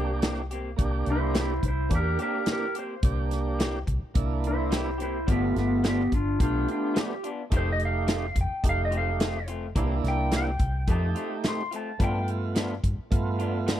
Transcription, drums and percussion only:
0.22 snare, closed hi-hat
0.51 closed hi-hat
0.79 kick, closed hi-hat
1.06 closed hi-hat
1.34 snare, closed hi-hat
1.63 kick, closed hi-hat
1.90 kick, closed hi-hat
2.19 closed hi-hat
2.46 snare, closed hi-hat
2.75 closed hi-hat
3.03 kick, closed hi-hat
3.31 snare, closed hi-hat
3.60 snare, closed hi-hat
3.87 kick, closed hi-hat
4.15 kick, closed hi-hat
4.44 closed hi-hat
4.72 snare, closed hi-hat
5.00 closed hi-hat
5.28 kick, closed hi-hat
5.56 snare, closed hi-hat
5.84 snare, closed hi-hat
6.12 kick, closed hi-hat
6.40 kick, closed hi-hat
6.68 closed hi-hat
6.96 snare, closed hi-hat
7.24 closed hi-hat
7.51 kick, closed hi-hat
7.79 closed hi-hat
8.08 snare, closed hi-hat
8.36 kick, closed hi-hat
8.64 kick, closed hi-hat
8.92 closed hi-hat
9.20 snare, closed hi-hat
9.48 closed hi-hat
9.76 kick, closed hi-hat
10.04 snare, closed hi-hat
10.31 snare, closed hi-hat
10.59 kick, closed hi-hat
10.87 kick, closed hi-hat
11.16 closed hi-hat
11.44 snare, closed hi-hat
11.72 closed hi-hat
12.00 kick, closed hi-hat
12.28 closed hi-hat
12.55 snare, closed hi-hat
12.84 kick, closed hi-hat
13.12 kick, closed hi-hat
13.39 closed hi-hat
13.68 snare, closed hi-hat

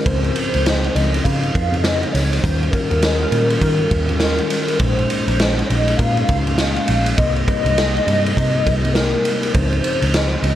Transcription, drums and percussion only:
0.06 kick, ride
0.24 ride
0.36 ride
0.54 ride
0.66 snare, ride
0.84 ride
0.96 ride
1.14 ride
1.25 kick, ride
1.43 ride
1.55 kick, ride
1.74 ride
1.84 snare, ride
2.03 ride
2.15 snare, open hi-hat, ride
2.33 ride
2.44 kick, hi-hat pedal, ride
2.63 ride
2.73 kick, ride
2.91 ride
3.02 snare, ride
3.32 ride
3.50 ride
3.61 kick, ride
3.91 kick, ride
4.09 ride
4.20 snare, ride
4.38 ride
4.50 snare, ride
4.68 ride
4.79 kick, ride
4.99 ride
5.10 ride
5.28 ride
5.40 snare, ride
5.59 ride
5.70 ride
5.88 ride
5.99 kick, ride
6.17 ride
6.29 kick, ride
6.47 ride
6.58 snare, ride
6.76 ride
6.88 ride
7.06 ride
7.18 kick, ride
7.36 ride
7.48 kick, ride
7.66 ride
7.78 snare, ride
7.97 ride
8.08 ride
8.26 ride
8.37 kick, ride
8.67 kick, ride
8.85 ride
8.95 snare, ride
9.25 ride
9.43 ride
9.54 kick, ride
9.73 ride
9.84 ride
10.02 ride
10.14 snare, ride
10.44 ride

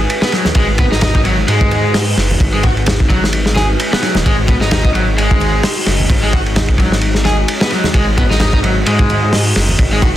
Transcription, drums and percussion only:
0.10 ride
0.22 snare
0.32 snare, ride
0.45 snare, high conga
0.55 kick, ride
0.78 kick, ride, low conga
0.92 snare
1.01 snare, ride, high conga
1.15 kick
1.25 ride
1.48 ride
1.61 kick
1.71 ride, high conga
1.94 snare, open hi-hat
2.17 snare, ride
2.31 high conga
2.40 kick, ride
2.63 kick, ride, low conga
2.77 ride
2.86 snare, ride, high conga
3.00 kick
3.10 kick, ride
3.24 snare
3.33 ride
3.46 snare
3.56 snare, ride, high conga
3.80 ride
3.93 snare
4.03 snare, ride
4.15 snare, high conga
4.26 kick, ride
4.47 kick, ride, low conga
4.61 snare
4.71 snare, ride, high conga
4.85 kick
4.95 ride
5.18 ride
5.31 kick
5.40 ride, high conga
5.63 snare, open hi-hat
5.86 snare, ride
6.00 high conga
6.10 kick, ride
6.33 kick, ride, low conga
6.46 ride
6.56 snare, ride, high conga
6.69 kick
6.78 kick, ride
6.92 snare
7.01 ride
7.15 snare
7.25 snare, ride, high conga
7.48 ride
7.61 snare
7.70 snare, ride
7.84 snare, high conga
7.94 kick, ride
8.18 kick, ride, low conga
8.31 snare
8.40 snare, ride, high conga
8.53 kick
8.64 ride
8.86 ride
8.99 kick
9.09 ride, high conga
9.33 snare, open hi-hat
9.56 snare, ride
9.69 high conga
9.79 kick, ride
10.02 kick, ride, low conga

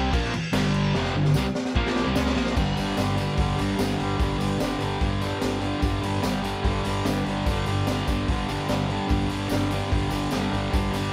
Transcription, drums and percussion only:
0.13 kick, crash
0.24 snare
0.34 crash
0.53 snare, tambourine, crash
0.74 crash
0.95 snare
1.05 snare
1.25 snare
1.34 snare, tambourine
1.55 snare
1.65 snare
1.76 kick
1.87 snare
1.96 snare
2.16 snare, tambourine
2.27 snare
2.36 snare
2.47 snare
2.57 kick, crash, tambourine
2.77 open hi-hat, tambourine
2.97 snare, open hi-hat, tambourine
3.17 open hi-hat, tambourine
3.37 kick, open hi-hat, tambourine
3.59 open hi-hat, tambourine
3.79 snare, open hi-hat, tambourine
3.99 open hi-hat, tambourine
4.19 kick, open hi-hat, tambourine
4.40 open hi-hat, tambourine
4.60 snare, open hi-hat, tambourine
4.80 open hi-hat, tambourine
5.01 kick, open hi-hat, tambourine
5.21 open hi-hat, tambourine
5.41 snare, open hi-hat, tambourine
5.61 open hi-hat, tambourine
5.82 kick, open hi-hat, tambourine
6.03 open hi-hat, tambourine
6.23 snare, open hi-hat, tambourine
6.44 open hi-hat, tambourine
6.64 kick, open hi-hat, tambourine
6.84 open hi-hat, tambourine
7.05 snare, open hi-hat, tambourine
7.26 open hi-hat, tambourine
7.46 kick, open hi-hat, tambourine
7.66 open hi-hat, tambourine
7.87 snare, open hi-hat, tambourine
8.07 kick, open hi-hat, tambourine
8.28 kick, open hi-hat, tambourine
8.49 open hi-hat, tambourine
8.69 snare, open hi-hat, tambourine
8.90 open hi-hat
9.09 kick, open hi-hat, tambourine
9.29 open hi-hat, tambourine
9.49 snare, open hi-hat, tambourine
9.71 open hi-hat, tambourine
9.83 snare
9.92 kick, open hi-hat, tambourine
10.11 open hi-hat, tambourine
10.31 snare, open hi-hat, tambourine
10.53 open hi-hat, tambourine
10.73 kick, open hi-hat, tambourine
10.94 open hi-hat, tambourine

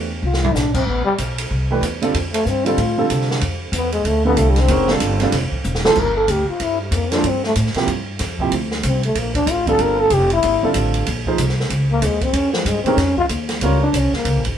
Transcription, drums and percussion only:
0.33 snare
0.44 floor tom
0.55 snare, hi-hat pedal
0.74 kick, crash
1.18 hi-hat pedal, ride
1.38 ride
1.83 hi-hat pedal, ride
2.02 ride
2.14 ride
2.34 ride
2.46 hi-hat pedal
2.66 ride
2.78 ride
3.10 hi-hat pedal, ride
3.21 snare
3.31 snare
3.41 ride
3.73 hi-hat pedal, ride
3.92 ride
4.05 ride
4.37 hi-hat pedal, ride
4.56 snare, ride
4.68 ride
4.88 snare
5.00 hi-hat pedal, ride
5.20 snare, ride
5.32 snare, ride
5.52 kick
5.64 hi-hat pedal
5.75 snare
5.85 snare
5.95 kick, crash
6.28 hi-hat pedal, ride
6.60 ride
6.92 hi-hat pedal, ride
7.12 snare, ride
7.24 ride
7.44 snare
7.56 hi-hat pedal, ride
7.66 snare
7.74 snare, ride
7.88 ride
8.19 snare, hi-hat pedal, ride
8.39 kick
8.52 ride
8.71 snare
8.83 hi-hat pedal, ride
9.03 ride
9.15 ride
9.35 kick, ride
9.47 hi-hat pedal, ride
9.67 kick, ride
9.79 ride
10.10 hi-hat pedal, ride
10.30 ride
10.43 ride
10.74 hi-hat pedal, ride
10.94 ride
11.07 ride
11.26 kick
11.38 hi-hat pedal, ride
11.49 snare
11.60 snare
11.70 ride
12.02 hi-hat pedal, ride
12.21 kick, ride
12.33 ride
12.53 snare
12.66 hi-hat pedal, ride
12.86 ride
12.98 snare, ride
13.17 kick
13.29 hi-hat pedal, ride
13.49 snare, ride
13.61 ride
13.94 hi-hat pedal, ride
14.13 snare
14.25 ride
14.45 ride

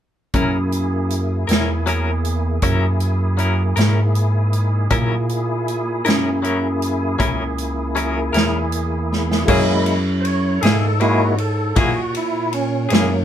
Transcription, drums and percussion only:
0.33 kick, closed hi-hat
0.72 closed hi-hat
1.10 closed hi-hat
1.49 snare, closed hi-hat
1.87 closed hi-hat
2.25 closed hi-hat
2.62 kick, closed hi-hat
3.00 closed hi-hat
3.38 closed hi-hat
3.76 snare, closed hi-hat
4.15 closed hi-hat
4.53 closed hi-hat
4.90 kick, closed hi-hat
5.29 closed hi-hat
5.68 closed hi-hat
6.06 snare, closed hi-hat
6.44 closed hi-hat
6.82 closed hi-hat
7.20 kick, closed hi-hat
7.58 closed hi-hat
7.96 closed hi-hat
8.34 snare, closed hi-hat
8.72 closed hi-hat
9.13 snare
9.32 snare
9.48 kick, crash
9.86 ride
10.25 ride
10.63 snare, ride
11.01 ride
11.38 ride
11.76 kick, ride
12.15 ride
12.53 ride
12.90 snare, ride

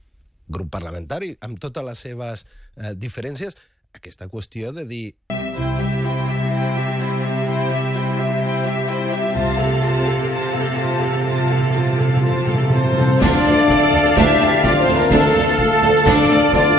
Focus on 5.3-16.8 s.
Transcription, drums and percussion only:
13.22 concert bass drum, snare, crash
13.58 snare
13.70 concert bass drum, snare
14.05 snare
14.17 concert bass drum
14.41 snare
14.64 concert bass drum, snare
14.88 snare
14.99 snare
15.11 concert bass drum, snare
15.59 concert bass drum
15.82 snare
16.06 concert bass drum, snare
16.30 snare
16.53 concert bass drum, snare

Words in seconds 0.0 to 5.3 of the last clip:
grup parlamentari, amb totes les seves eh, diferències, aquesta qüestió de dir